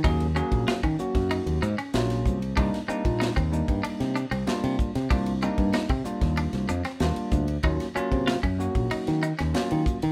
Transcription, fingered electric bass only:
\new Staff \with { instrumentName = "Fingered electric bass" } { \clef bass \time 4/4 \key ees \major \tempo 4 = 95 ees,8. bes,,16 r16 ees16 r16 ges,8 ees,16 aes,16 r16 bes,,8 c,8 | c,16 r8 bes,8 ees,8 g,16 r16 c8 c,16 r16 c16 r16 c16 | c,8. g,16 r16 c16 r16 ees,8 c,16 f,16 r16 ees,16 r16 d,8 | ees,16 r8 c8 ges,8 bes,,16 r16 ees8 ees,16 r16 ees16 r16 ees16 | }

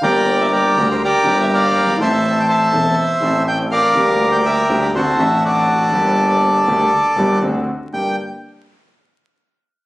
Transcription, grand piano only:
\new Staff \with { instrumentName = "Grand piano" } { \clef bass \time 4/4 \key g \dorian \tempo 4 = 122 << { <g,, g, d g bes g'>4. <d, d g bes g'>8 r8 <g,, g, d g bes g'>4. | <a,, a, e a c' a'>4. <e,, e, e a c' a'>8 r8 <a,, a, e a c' a'>4. | <d, d g bes g'>4. <d, d g bes g'>8 <d, d a c' fis'>8 <a,, a, d a c' fis'>4. | <g,, g, d g bes g'>4. <d, d g bes g'>8 r8 <g,, g, d g bes g'>8 <d, d a c' fis'>8 r8 |
<g, bes d' g'>8 r2. r8 | } \\ { r2. r8 r32 fis,,32 g,,32 aes,,32 | r1 | r1 | r1 |
r1 | } >> }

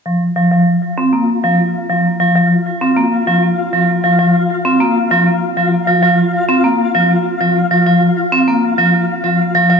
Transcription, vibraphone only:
\new Staff \with { instrumentName = "Vibraphone" } { \clef bass \time 4/4 \key bes \dorian \tempo 4 = 98 f16 r16 f16 f16 r8 c'16 bes16 r16 f16 r8 f16 r16 f16 f16 | r8 c'16 bes16 r16 f16 r8 f16 r16 f16 f16 r8 c'16 bes16 | r16 f16 r8 f16 r16 f16 f16 r8 c'16 bes16 r16 f16 r8 | f16 r16 f16 f16 r8 c'16 bes16 r16 f16 r8 f16 r16 f16 f16 | }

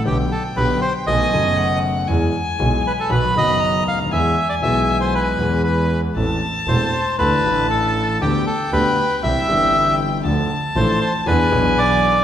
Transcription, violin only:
\new Staff \with { instrumentName = "Violin" } { \time 4/4 \key e \phrygian \tempo 4 = 118 g''2 gis''4 fis''4 | gis''2 b''4 bes''4 | gis''2.~ gis''8 r8 | a''2 a''2 |
g''2 g''2 | a''2 gis''2 | }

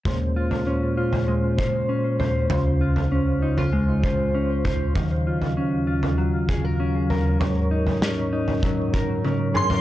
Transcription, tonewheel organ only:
<<
  \new Staff \with { instrumentName = "Tonewheel organ" } { \time 4/4 \key bes \minor \tempo 4 = 98 <bes, des' c''>1 | <des, f' c''>1 | <ees, ges f''>1 | <aes, bes' des''>1 | }
  \new Staff \with { instrumentName = "Tonewheel organ" } { \clef bass \time 4/4 \key bes \minor aes1 | des1~ | des1 | ges1 | }
>>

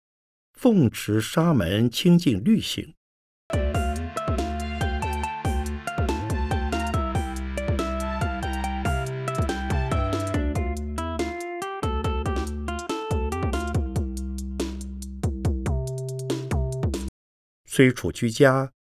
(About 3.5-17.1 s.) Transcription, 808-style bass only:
\new Staff \with { instrumentName = "808-style bass" } { \clef bass \time 4/4 \key d \minor \tempo 4 = 141 d,8 d,8 e,16 r8 d,4~ d,16 d,8 d,8 | r8 d,8. r8 d,8 a,16 d,8 d,4 | c,8 c,4~ c,16 c,4~ c,16 c,8 c,8~ | c,8 c4~ c16 c,8. c8 g,4 |
d,8 d,4 e,16. d,16. r4 r16 d,8 | d,8 d,4~ d,16 r8. d,8 f,16 d,8. | c,8 c,2. c,8 | c,8 c2 c8. c,8. | }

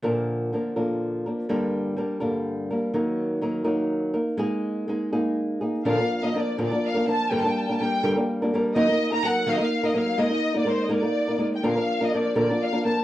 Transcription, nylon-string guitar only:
\new Staff \with { instrumentName = "Nylon-string guitar" } { \time 6/8 \key bes \major \tempo 4. = 83 <bes, d f bes d' bes'>4 <f bes d' bes'>8 <bes, d f bes d' bes'>4 <f bes d' bes'>8 | <g, d g bes d' bes'>4 <g bes d' bes'>8 <g, d g bes d' bes'>4 <g bes d' bes'>8 | <ees ges bes ees' bes'>4 <ges bes ees' bes'>8 <ees ges bes ees' bes'>4 <bes ees' bes'>8 | <aes bes ees' aes'>4 <aes bes ees' aes'>8 <aes bes ees' aes'>4 <bes ees' aes'>8 |
<bes, d f bes d' bes'>16 <f bes d' bes'>8 <f bes d' bes'>16 <f bes d' bes'>8 <bes, d f bes d' bes'>16 <f bes d' bes'>8 <f bes d' bes'>16 <f bes d' bes'>8 | <g, d g bes d' bes'>16 <g bes d' bes'>8 <g bes d' bes'>16 <g bes d' bes'>8 <g, d g bes d' bes'>16 <g bes d' bes'>8 <g bes d' bes'>16 <g bes d' bes'>8 | <ees ges bes ees' bes'>16 <bes ees' bes'>8 <bes ees' bes'>16 <ges bes ees' bes'>8 <ees ges bes ees' bes'>16 <bes ees' bes'>8 <bes ees' bes'>16 <ges bes ees' bes'>8 | <aes bes ees' bes'>16 <bes ees' bes'>8 <bes ees' bes'>16 <aes bes ees' bes'>8 <aes bes ees' bes'>16 <bes ees' bes'>8 <bes ees' bes'>16 <aes bes ees' bes'>8 |
<bes, d f bes d' bes'>16 <f bes d' bes'>8 <f bes d' bes'>16 <f bes d' bes'>8 <bes, d f bes d' bes'>16 <f bes d' bes'>8 <f bes d' bes'>16 <f bes d' bes'>8 | }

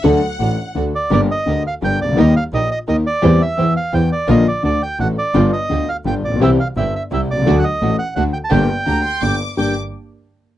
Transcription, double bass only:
\new Staff \with { instrumentName = "Double bass" } { \clef bass \time 3/4 \key d \mixolydian \tempo 4 = 170 d,8 r8 a,,8 r8 d,8 r8 | \key g \minor g,,8 r8 d,8 r8 g,,8 cis,8 | ees,8 r8 bes,,8 r8 ees,8 r8 | e,8 r8 e,8 r8 e,8 r8 |
bes,,8 r8 d,8 r8 a,,8 r8 | g,,8 r8 d,8 r8 g,,8 bes,,8 | c,8 r8 g,,8 r8 c,8 c,8 | d,8 r8 a,,8 r8 d,8 r8 |
g,,8 r8 d,8 r8 g,,8 r8 | g,,8 r2 r8 | }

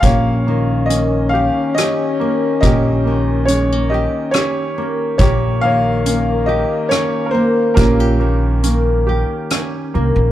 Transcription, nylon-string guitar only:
\new Staff \with { instrumentName = "Nylon-string guitar" } { \time 3/4 \key ees \mixolydian \tempo 4 = 70 << { g'4 bes8 g'8 des'8 bes8 | g'4 aes16 bes16 g'8 des'8 bes8 | g'4 bes8 g'8 des'8 bes8 | f'16 g'8. bes8 g'8 des'8 bes8 | } \\ { bes,8 ees2~ ees8 | bes,8 ees2~ ees8 | bes,8 ees2~ ees8 | bes,8 ees2~ ees8 | } >> }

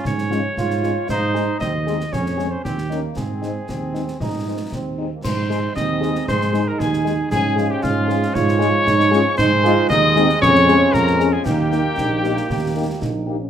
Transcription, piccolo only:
\new Staff \with { instrumentName = "Piccolo" } { \time 2/4 \key aes \major \tempo 4 = 116 r2 | r2 | r2 | r2 |
r2 | c'''4 ees'''4 | c'''8. bes''16 aes''4 | aes''8. g''16 f''4 |
des'''2 | c'''4 ees'''4 | des'''4 bes''8. aes''16 | g''2~ |
g''4. r8 | }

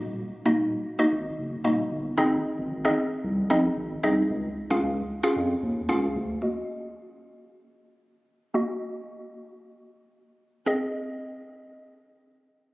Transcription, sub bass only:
\new Staff \with { instrumentName = "Sub bass" } { \clef bass \time 4/4 \key ees \dorian \tempo 4 = 113 ees,,8 r16 ees,,16 ees,,8 r8 aes,,8 ges,,8 ees,,8 g,,8 | aes,,8 r16 aes,,16 aes,,8 r8 c,8 bes,,8 aes,,8 c,8 | des,8 r16 des,16 des,8 r8 f,8 ees,8 des,8 d,8 | r1 |
r1 | r1 | }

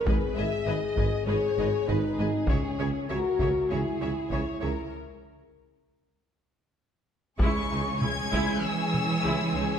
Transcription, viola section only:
\new Staff \with { instrumentName = "Viola section" } { \time 4/4 \key cis \dorian \tempo 4 = 98 <gis' b'>8 <gis' b'>8 <gis' b'>8 <gis' b'>8 <gis' b'>8 <gis' b'>8 <gis' b'>8 <gis' b'>8 | <gis' cis''>8 <gis' cis''>8 <gis' cis''>8 <gis' cis''>8 <gis' cis''>8 <gis' cis''>8 <gis' cis''>8 <gis' cis''>8 | r1 | <gis e'>8 <gis dis'>8 <gis e'>8 <gis e'>8 r4 <gis e'>8 <gis dis'>8 | }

